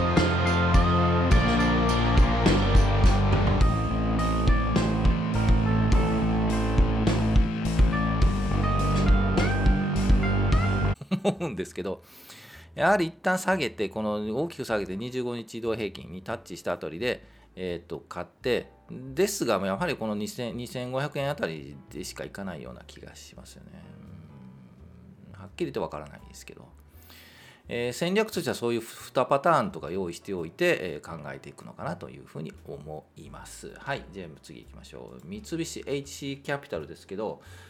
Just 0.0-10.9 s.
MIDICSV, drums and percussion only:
0, 0, Header, 1, 2, 480
1, 0, Start_track
1, 0, Tempo, 574713
1, 1100, Time_signature, 4, 2, 24, 8
1, 9142, End_track
2, 0, Start_track
2, 0, Title_t, "Drums"
2, 134, Note_on_c, 9, 54, 26
2, 141, Note_on_c, 9, 49, 64
2, 142, Note_on_c, 9, 38, 117
2, 217, Note_off_c, 9, 54, 0
2, 224, Note_off_c, 9, 49, 0
2, 225, Note_off_c, 9, 38, 0
2, 391, Note_on_c, 9, 54, 75
2, 474, Note_off_c, 9, 54, 0
2, 621, Note_on_c, 9, 36, 78
2, 621, Note_on_c, 9, 54, 96
2, 623, Note_on_c, 9, 49, 53
2, 704, Note_off_c, 9, 54, 0
2, 705, Note_off_c, 9, 36, 0
2, 707, Note_off_c, 9, 49, 0
2, 1094, Note_on_c, 9, 54, 76
2, 1100, Note_on_c, 9, 36, 119
2, 1102, Note_on_c, 9, 49, 65
2, 1177, Note_off_c, 9, 54, 0
2, 1184, Note_off_c, 9, 36, 0
2, 1185, Note_off_c, 9, 49, 0
2, 1228, Note_on_c, 9, 38, 33
2, 1311, Note_off_c, 9, 38, 0
2, 1337, Note_on_c, 9, 54, 74
2, 1420, Note_off_c, 9, 54, 0
2, 1578, Note_on_c, 9, 54, 91
2, 1582, Note_on_c, 9, 49, 54
2, 1662, Note_off_c, 9, 54, 0
2, 1666, Note_off_c, 9, 49, 0
2, 1817, Note_on_c, 9, 36, 86
2, 1827, Note_on_c, 9, 54, 67
2, 1900, Note_off_c, 9, 36, 0
2, 1911, Note_off_c, 9, 54, 0
2, 2053, Note_on_c, 9, 49, 65
2, 2054, Note_on_c, 9, 38, 110
2, 2064, Note_on_c, 9, 54, 28
2, 2137, Note_off_c, 9, 49, 0
2, 2138, Note_off_c, 9, 38, 0
2, 2148, Note_off_c, 9, 54, 0
2, 2297, Note_on_c, 9, 36, 77
2, 2307, Note_on_c, 9, 54, 78
2, 2380, Note_off_c, 9, 36, 0
2, 2390, Note_off_c, 9, 54, 0
2, 2537, Note_on_c, 9, 36, 86
2, 2540, Note_on_c, 9, 38, 58
2, 2552, Note_on_c, 9, 54, 92
2, 2621, Note_off_c, 9, 36, 0
2, 2624, Note_off_c, 9, 38, 0
2, 2635, Note_off_c, 9, 54, 0
2, 2777, Note_on_c, 9, 45, 98
2, 2861, Note_off_c, 9, 45, 0
2, 2897, Note_on_c, 9, 43, 93
2, 2980, Note_off_c, 9, 43, 0
2, 3012, Note_on_c, 9, 46, 58
2, 3015, Note_on_c, 9, 36, 105
2, 3095, Note_off_c, 9, 46, 0
2, 3099, Note_off_c, 9, 36, 0
2, 3499, Note_on_c, 9, 46, 49
2, 3582, Note_off_c, 9, 46, 0
2, 3738, Note_on_c, 9, 36, 80
2, 3822, Note_off_c, 9, 36, 0
2, 3974, Note_on_c, 9, 46, 49
2, 3975, Note_on_c, 9, 38, 100
2, 4057, Note_off_c, 9, 46, 0
2, 4058, Note_off_c, 9, 38, 0
2, 4219, Note_on_c, 9, 36, 70
2, 4303, Note_off_c, 9, 36, 0
2, 4456, Note_on_c, 9, 46, 44
2, 4539, Note_off_c, 9, 46, 0
2, 4583, Note_on_c, 9, 36, 81
2, 4666, Note_off_c, 9, 36, 0
2, 4945, Note_on_c, 9, 36, 112
2, 4946, Note_on_c, 9, 46, 55
2, 5028, Note_off_c, 9, 36, 0
2, 5029, Note_off_c, 9, 46, 0
2, 5426, Note_on_c, 9, 46, 45
2, 5509, Note_off_c, 9, 46, 0
2, 5665, Note_on_c, 9, 36, 77
2, 5748, Note_off_c, 9, 36, 0
2, 5903, Note_on_c, 9, 46, 53
2, 5904, Note_on_c, 9, 38, 101
2, 5987, Note_off_c, 9, 46, 0
2, 5988, Note_off_c, 9, 38, 0
2, 6146, Note_on_c, 9, 36, 67
2, 6229, Note_off_c, 9, 36, 0
2, 6389, Note_on_c, 9, 46, 55
2, 6472, Note_off_c, 9, 46, 0
2, 6507, Note_on_c, 9, 36, 82
2, 6590, Note_off_c, 9, 36, 0
2, 6861, Note_on_c, 9, 46, 55
2, 6865, Note_on_c, 9, 36, 111
2, 6944, Note_off_c, 9, 46, 0
2, 6948, Note_off_c, 9, 36, 0
2, 7342, Note_on_c, 9, 46, 51
2, 7425, Note_off_c, 9, 46, 0
2, 7469, Note_on_c, 9, 38, 28
2, 7553, Note_off_c, 9, 38, 0
2, 7587, Note_on_c, 9, 36, 74
2, 7671, Note_off_c, 9, 36, 0
2, 7829, Note_on_c, 9, 46, 49
2, 7830, Note_on_c, 9, 38, 101
2, 7912, Note_off_c, 9, 46, 0
2, 7913, Note_off_c, 9, 38, 0
2, 8069, Note_on_c, 9, 36, 67
2, 8152, Note_off_c, 9, 36, 0
2, 8315, Note_on_c, 9, 46, 50
2, 8399, Note_off_c, 9, 46, 0
2, 8432, Note_on_c, 9, 36, 78
2, 8515, Note_off_c, 9, 36, 0
2, 8790, Note_on_c, 9, 36, 103
2, 8794, Note_on_c, 9, 46, 53
2, 8873, Note_off_c, 9, 36, 0
2, 8878, Note_off_c, 9, 46, 0
2, 9142, End_track
0, 0, End_of_file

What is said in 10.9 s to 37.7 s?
思うんですけど やはり一旦下げてこの大きく下げて25日移動平均にタッチしたあたりで えーと、買ってですがやはりこの2500円あたりでしかいかないような気がしますよね。はっきりとわからないですけど、えー、戦略としてはそういう2パターンとか用意しておいて、えー、考えていくのかなというふうに思います。はい、全部次行きましょう。三菱 HC キャピタルですけど、